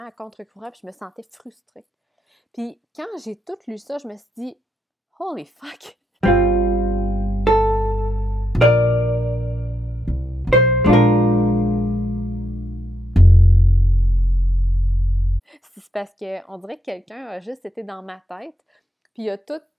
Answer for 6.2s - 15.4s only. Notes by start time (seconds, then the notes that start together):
6.23 G1 G3 C4 F4
7.47 A4
8.55 A#1
8.61 A#4 D5
10.08 C2
10.47 B1
10.53 C5
10.84 A#1 G#3 D4
10.89 D4 F4 A#4
13.16 F1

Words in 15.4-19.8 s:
c'est parce qu'on dirait que quelqu'un a juste été dans ma tête, puis il a tout